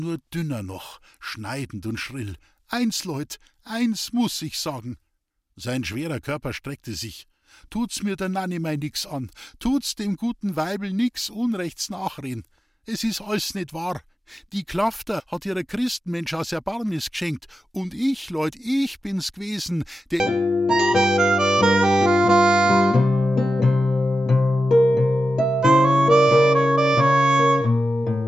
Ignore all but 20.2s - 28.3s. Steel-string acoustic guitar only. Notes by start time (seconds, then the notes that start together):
20.26 G2 F4
20.69 E4
20.79 G4
20.94 G2 B4
21.61 G2
22.01 F4
22.27 G2
22.69 G3
22.93 C3 G3 C4
23.37 C4
23.62 C3 C4
24.29 C3
24.71 A#4
24.97 C3
25.38 E5
25.64 C#3 E4
26.08 A#4
26.31 C#3 A#4
26.97 C#3
27.39 A#4
27.64 A#2
28.06 A2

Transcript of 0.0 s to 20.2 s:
nur dünner noch, schneidend und schrill. Eins, Leut, eins muss ich sagen. Sein schwerer Körper streckte sich. Tut's mir der Nanny mei nix an, tut's dem guten Weibel nix Unrechts nachreden. Es is alles nicht wahr. Die Klafter hat ihrer Christenmensch aus Erbarmnis geschenkt, und ich, Leut, ich bin's gewesen, der